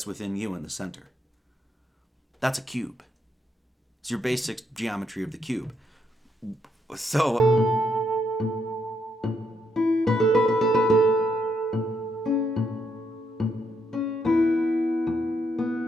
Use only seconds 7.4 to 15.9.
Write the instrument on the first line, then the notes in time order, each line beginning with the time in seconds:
steel-string acoustic guitar
Already playing: B2 F#4 A4
7.57 A2
8.40 A2
9.24 A2
9.76 E4
10.07 A2 B4
10.20 A4
10.35 B4
10.48 B4
10.61 A4
10.74 B4
10.90 A2 A4
11.73 A2
12.26 C#4
12.56 A2
13.40 A2
13.93 C#4
14.25 E2 B3 E4
15.07 E2
15.59 B3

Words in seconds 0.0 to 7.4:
within you in the center. That's a cube. It's your basic geometry of the cube. So,